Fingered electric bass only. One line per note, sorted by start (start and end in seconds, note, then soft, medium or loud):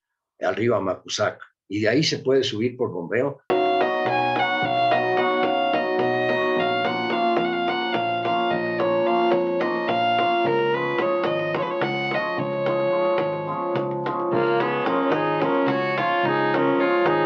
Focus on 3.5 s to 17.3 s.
3.50 3.83 F#2 medium
4.05 4.39 B1 medium
4.62 5.11 B1 medium
5.42 5.77 F#2 medium
5.98 6.33 B1 medium
6.56 7.04 A#1 medium
7.38 7.72 F2 medium
7.96 8.30 A#1 medium
8.52 9.00 A#1 medium
9.32 9.66 F2 medium
9.88 10.22 A#1 medium
10.44 10.92 C#2 medium
11.25 11.59 G#1 medium
11.81 12.15 C#2 medium
12.38 12.86 C#2 medium
13.17 13.52 G#1 medium
13.74 14.08 C#2 medium
14.31 14.79 C#2 medium
15.10 15.44 G#1 medium
15.66 16.01 C#2 medium
16.23 16.71 C#2 medium
17.04 17.25 G#1 medium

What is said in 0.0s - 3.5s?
al río Amacuzac. Y de ahí se puede subir por bombeo.